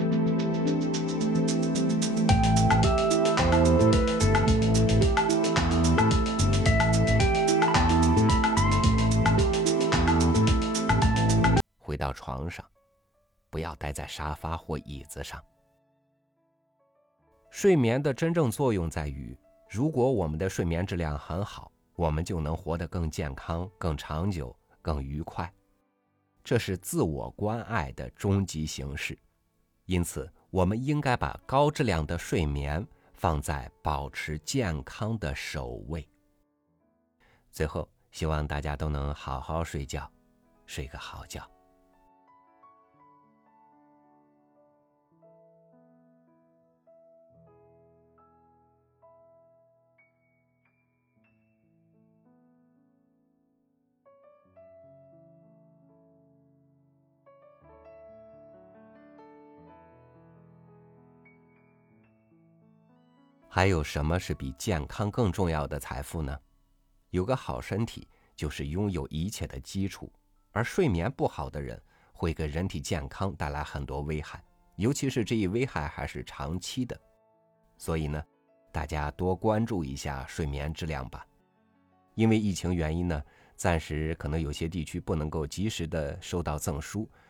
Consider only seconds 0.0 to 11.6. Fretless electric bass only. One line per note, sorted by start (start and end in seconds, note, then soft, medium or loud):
0.00 2.27 A1 medium
2.30 2.65 A1 medium
2.71 2.81 A1 medium
3.39 3.74 E2 medium
3.80 3.90 A2 medium
4.21 4.41 G1 medium
4.48 4.83 A1 medium
4.90 4.99 A1 medium
5.57 5.92 E2 loud
5.99 6.08 A2 medium
6.39 6.59 G1 medium
6.66 7.02 A1 medium
7.08 7.17 A1 medium
7.75 8.11 E2 loud
8.16 8.26 A2 medium
8.57 8.77 G1 medium
8.84 9.20 A1 medium
9.26 9.35 A1 medium
9.93 10.29 E2 loud
10.35 10.44 A2 medium
10.90 10.99 A1 medium
11.02 11.38 A1 medium
11.44 11.54 A1 medium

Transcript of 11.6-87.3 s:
回到床上，不要待在沙发或椅子上。睡眠的真正作用在于，如果我们的睡眠质量很好，我们就能活得更健康、更长久、更愉快。这是自我关爱的终极形式。因此，我们应该把高质量的睡眠放在保持健康的首位。最后，希望大家都能好好睡觉，睡个好觉。还有什么是比健康更重要的财富呢？有个好身体就是拥有一切的基础，而睡眠不好的人会给人体健康带来很多危害，尤其是这一危害还是长期的。所以呢，大家多关注一下睡眠质量吧。因为疫情原因呢，暂时可能有些地区不能够及时的收到赠书，